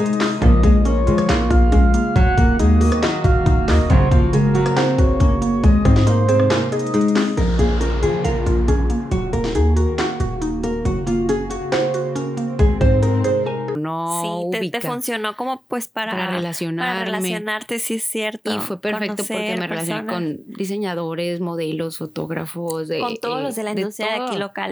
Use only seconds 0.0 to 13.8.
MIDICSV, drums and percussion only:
0, 0, Header, 1, 2, 480
1, 0, Start_track
1, 0, Key_signature, -5, "minor"
1, 0, Tempo, 434783
1, 463, Time_signature, 4, 2, 24, 8
1, 15182, End_track
2, 0, Start_track
2, 0, Title_t, "Drums"
2, 63, Note_on_c, 9, 42, 66
2, 143, Note_off_c, 9, 42, 0
2, 143, Note_on_c, 9, 42, 64
2, 222, Note_on_c, 9, 46, 56
2, 223, Note_on_c, 9, 38, 99
2, 228, Note_on_c, 9, 39, 81
2, 253, Note_off_c, 9, 42, 0
2, 333, Note_off_c, 9, 38, 0
2, 333, Note_off_c, 9, 46, 0
2, 338, Note_off_c, 9, 39, 0
2, 462, Note_on_c, 9, 36, 118
2, 462, Note_on_c, 9, 42, 66
2, 573, Note_off_c, 9, 36, 0
2, 573, Note_off_c, 9, 42, 0
2, 702, Note_on_c, 9, 36, 103
2, 702, Note_on_c, 9, 42, 78
2, 812, Note_off_c, 9, 36, 0
2, 812, Note_off_c, 9, 42, 0
2, 942, Note_on_c, 9, 42, 89
2, 1053, Note_off_c, 9, 42, 0
2, 1182, Note_on_c, 9, 42, 50
2, 1293, Note_off_c, 9, 42, 0
2, 1303, Note_on_c, 9, 37, 86
2, 1303, Note_on_c, 9, 42, 85
2, 1413, Note_off_c, 9, 37, 0
2, 1413, Note_off_c, 9, 42, 0
2, 1422, Note_on_c, 9, 42, 84
2, 1423, Note_on_c, 9, 38, 111
2, 1428, Note_on_c, 9, 39, 93
2, 1533, Note_off_c, 9, 38, 0
2, 1533, Note_off_c, 9, 42, 0
2, 1539, Note_off_c, 9, 39, 0
2, 1662, Note_on_c, 9, 36, 97
2, 1662, Note_on_c, 9, 42, 77
2, 1772, Note_off_c, 9, 36, 0
2, 1773, Note_off_c, 9, 42, 0
2, 1903, Note_on_c, 9, 36, 97
2, 1903, Note_on_c, 9, 42, 82
2, 2013, Note_off_c, 9, 36, 0
2, 2013, Note_off_c, 9, 42, 0
2, 2143, Note_on_c, 9, 42, 81
2, 2253, Note_off_c, 9, 42, 0
2, 2382, Note_on_c, 9, 42, 68
2, 2383, Note_on_c, 9, 36, 122
2, 2493, Note_off_c, 9, 36, 0
2, 2493, Note_off_c, 9, 42, 0
2, 2622, Note_on_c, 9, 36, 102
2, 2622, Note_on_c, 9, 42, 76
2, 2732, Note_off_c, 9, 36, 0
2, 2733, Note_off_c, 9, 42, 0
2, 2862, Note_on_c, 9, 42, 89
2, 2973, Note_off_c, 9, 42, 0
2, 3102, Note_on_c, 9, 42, 50
2, 3102, Note_on_c, 9, 46, 62
2, 3213, Note_off_c, 9, 42, 0
2, 3213, Note_off_c, 9, 46, 0
2, 3222, Note_on_c, 9, 42, 82
2, 3223, Note_on_c, 9, 37, 90
2, 3333, Note_off_c, 9, 37, 0
2, 3333, Note_off_c, 9, 42, 0
2, 3342, Note_on_c, 9, 42, 83
2, 3343, Note_on_c, 9, 38, 115
2, 3348, Note_on_c, 9, 39, 88
2, 3453, Note_off_c, 9, 38, 0
2, 3453, Note_off_c, 9, 42, 0
2, 3458, Note_off_c, 9, 39, 0
2, 3581, Note_on_c, 9, 36, 98
2, 3582, Note_on_c, 9, 42, 72
2, 3692, Note_off_c, 9, 36, 0
2, 3692, Note_off_c, 9, 42, 0
2, 3822, Note_on_c, 9, 42, 80
2, 3823, Note_on_c, 9, 36, 99
2, 3932, Note_off_c, 9, 42, 0
2, 3933, Note_off_c, 9, 36, 0
2, 4062, Note_on_c, 9, 38, 100
2, 4062, Note_on_c, 9, 46, 58
2, 4068, Note_on_c, 9, 39, 80
2, 4172, Note_off_c, 9, 46, 0
2, 4173, Note_off_c, 9, 38, 0
2, 4178, Note_off_c, 9, 39, 0
2, 4302, Note_on_c, 9, 36, 121
2, 4302, Note_on_c, 9, 42, 70
2, 4412, Note_off_c, 9, 42, 0
2, 4413, Note_off_c, 9, 36, 0
2, 4542, Note_on_c, 9, 36, 101
2, 4542, Note_on_c, 9, 42, 79
2, 4652, Note_off_c, 9, 36, 0
2, 4652, Note_off_c, 9, 42, 0
2, 4782, Note_on_c, 9, 42, 92
2, 4893, Note_off_c, 9, 42, 0
2, 5022, Note_on_c, 9, 42, 50
2, 5133, Note_off_c, 9, 42, 0
2, 5142, Note_on_c, 9, 37, 88
2, 5142, Note_on_c, 9, 42, 84
2, 5252, Note_off_c, 9, 42, 0
2, 5253, Note_off_c, 9, 37, 0
2, 5262, Note_on_c, 9, 42, 83
2, 5263, Note_on_c, 9, 38, 114
2, 5268, Note_on_c, 9, 39, 87
2, 5373, Note_off_c, 9, 38, 0
2, 5373, Note_off_c, 9, 42, 0
2, 5378, Note_off_c, 9, 39, 0
2, 5501, Note_on_c, 9, 36, 95
2, 5502, Note_on_c, 9, 42, 73
2, 5612, Note_off_c, 9, 36, 0
2, 5612, Note_off_c, 9, 42, 0
2, 5742, Note_on_c, 9, 36, 97
2, 5742, Note_on_c, 9, 42, 84
2, 5852, Note_off_c, 9, 42, 0
2, 5853, Note_off_c, 9, 36, 0
2, 5982, Note_on_c, 9, 42, 78
2, 6092, Note_off_c, 9, 42, 0
2, 6222, Note_on_c, 9, 36, 121
2, 6222, Note_on_c, 9, 42, 67
2, 6332, Note_off_c, 9, 36, 0
2, 6332, Note_off_c, 9, 42, 0
2, 6461, Note_on_c, 9, 36, 99
2, 6462, Note_on_c, 9, 37, 77
2, 6462, Note_on_c, 9, 42, 77
2, 6572, Note_off_c, 9, 36, 0
2, 6572, Note_off_c, 9, 37, 0
2, 6572, Note_off_c, 9, 42, 0
2, 6582, Note_on_c, 9, 38, 70
2, 6692, Note_off_c, 9, 38, 0
2, 6702, Note_on_c, 9, 42, 90
2, 6812, Note_off_c, 9, 42, 0
2, 6942, Note_on_c, 9, 42, 82
2, 7052, Note_off_c, 9, 42, 0
2, 7062, Note_on_c, 9, 37, 87
2, 7173, Note_off_c, 9, 37, 0
2, 7182, Note_on_c, 9, 38, 117
2, 7182, Note_on_c, 9, 42, 84
2, 7187, Note_on_c, 9, 39, 90
2, 7292, Note_off_c, 9, 42, 0
2, 7293, Note_off_c, 9, 38, 0
2, 7298, Note_off_c, 9, 39, 0
2, 7422, Note_on_c, 9, 42, 64
2, 7502, Note_off_c, 9, 42, 0
2, 7502, Note_on_c, 9, 42, 64
2, 7581, Note_off_c, 9, 42, 0
2, 7581, Note_on_c, 9, 42, 66
2, 7662, Note_off_c, 9, 42, 0
2, 7662, Note_on_c, 9, 42, 66
2, 7742, Note_off_c, 9, 42, 0
2, 7742, Note_on_c, 9, 42, 68
2, 7821, Note_off_c, 9, 42, 0
2, 7821, Note_on_c, 9, 42, 63
2, 7901, Note_on_c, 9, 46, 56
2, 7902, Note_on_c, 9, 38, 100
2, 7907, Note_on_c, 9, 39, 78
2, 7932, Note_off_c, 9, 42, 0
2, 8012, Note_off_c, 9, 38, 0
2, 8012, Note_off_c, 9, 46, 0
2, 8017, Note_off_c, 9, 39, 0
2, 8142, Note_on_c, 9, 42, 65
2, 8252, Note_off_c, 9, 42, 0
2, 8382, Note_on_c, 9, 42, 73
2, 8492, Note_off_c, 9, 42, 0
2, 8621, Note_on_c, 9, 42, 85
2, 8732, Note_off_c, 9, 42, 0
2, 8862, Note_on_c, 9, 42, 78
2, 8972, Note_off_c, 9, 42, 0
2, 9102, Note_on_c, 9, 42, 81
2, 9212, Note_off_c, 9, 42, 0
2, 9342, Note_on_c, 9, 42, 70
2, 9452, Note_off_c, 9, 42, 0
2, 9582, Note_on_c, 9, 42, 77
2, 9693, Note_off_c, 9, 42, 0
2, 9822, Note_on_c, 9, 42, 73
2, 9932, Note_off_c, 9, 42, 0
2, 10062, Note_on_c, 9, 42, 62
2, 10172, Note_off_c, 9, 42, 0
2, 10302, Note_on_c, 9, 42, 75
2, 10412, Note_off_c, 9, 42, 0
2, 10421, Note_on_c, 9, 38, 70
2, 10531, Note_off_c, 9, 38, 0
2, 10542, Note_on_c, 9, 42, 83
2, 10652, Note_off_c, 9, 42, 0
2, 10781, Note_on_c, 9, 42, 78
2, 10892, Note_off_c, 9, 42, 0
2, 11022, Note_on_c, 9, 38, 106
2, 11022, Note_on_c, 9, 42, 81
2, 11028, Note_on_c, 9, 39, 86
2, 11132, Note_off_c, 9, 42, 0
2, 11133, Note_off_c, 9, 38, 0
2, 11138, Note_off_c, 9, 39, 0
2, 11262, Note_on_c, 9, 42, 71
2, 11372, Note_off_c, 9, 42, 0
2, 11502, Note_on_c, 9, 42, 77
2, 11613, Note_off_c, 9, 42, 0
2, 11743, Note_on_c, 9, 42, 73
2, 11853, Note_off_c, 9, 42, 0
2, 11983, Note_on_c, 9, 42, 63
2, 12093, Note_off_c, 9, 42, 0
2, 12222, Note_on_c, 9, 42, 74
2, 12333, Note_off_c, 9, 42, 0
2, 12462, Note_on_c, 9, 42, 84
2, 12573, Note_off_c, 9, 42, 0
2, 12702, Note_on_c, 9, 42, 79
2, 12813, Note_off_c, 9, 42, 0
2, 12942, Note_on_c, 9, 42, 81
2, 12943, Note_on_c, 9, 38, 104
2, 12948, Note_on_c, 9, 39, 84
2, 13053, Note_off_c, 9, 38, 0
2, 13053, Note_off_c, 9, 42, 0
2, 13058, Note_off_c, 9, 39, 0
2, 13182, Note_on_c, 9, 42, 69
2, 13292, Note_off_c, 9, 42, 0
2, 13422, Note_on_c, 9, 42, 78
2, 13533, Note_off_c, 9, 42, 0
2, 13662, Note_on_c, 9, 42, 76
2, 13772, Note_off_c, 9, 42, 0
2, 13902, Note_on_c, 9, 36, 112
2, 13902, Note_on_c, 9, 42, 62
2, 14012, Note_off_c, 9, 42, 0
2, 14013, Note_off_c, 9, 36, 0
2, 14142, Note_on_c, 9, 36, 98
2, 14142, Note_on_c, 9, 42, 73
2, 14252, Note_off_c, 9, 36, 0
2, 14253, Note_off_c, 9, 42, 0
2, 14382, Note_on_c, 9, 42, 84
2, 14492, Note_off_c, 9, 42, 0
2, 14622, Note_on_c, 9, 42, 79
2, 14733, Note_off_c, 9, 42, 0
2, 15182, End_track
0, 0, End_of_file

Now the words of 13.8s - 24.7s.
no sí, te, funcionó como pues para, Para relacionarme. Para relacionarte, sí es cierto. Y fue perfecto porque me relacioné personas. con diseñadores, modelos, fotógrafos, de, Con todos eh, los de la industria de, aquí local